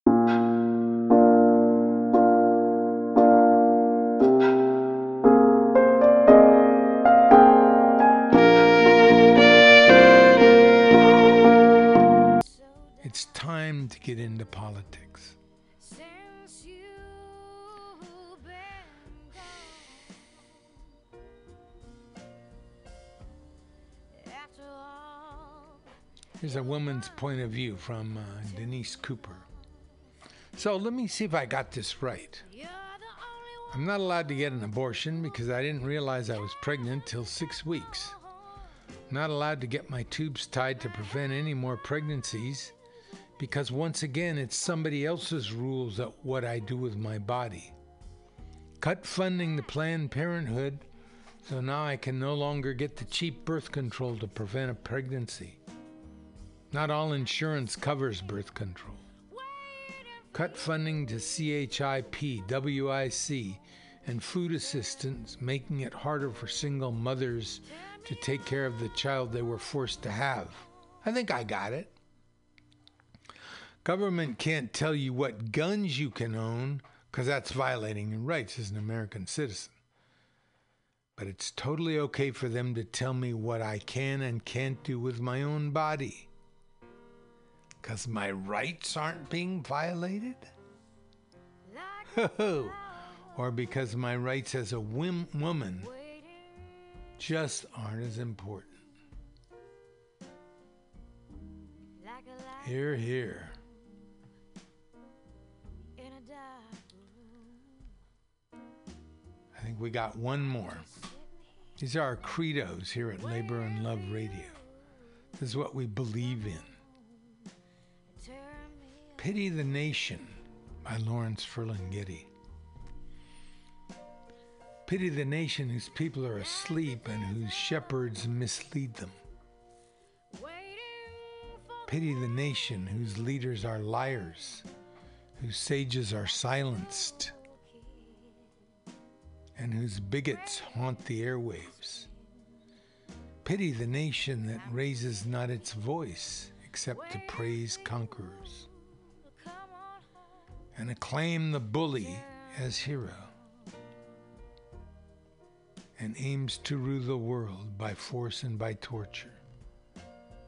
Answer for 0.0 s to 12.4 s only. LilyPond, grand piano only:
\new Staff \with { instrumentName = "Grand piano" } { \time 4/4 \key bes \major \tempo 4 = 58 << { r1 | r4. c''16 d''16 ees''8. f''16 \tuplet 3/2 { g''4 aes''8 } | r1 | } \\ { bes,4 <bes d' f'>4 <bes d' f'>4 <bes d' f'>4 | c4 <bes c' aes'>4 <bes c' aes'>4 <bes c' aes'>4 | bes8 f'8 bes8 f'8 bes8 f'8 bes8 f'8 | } >> }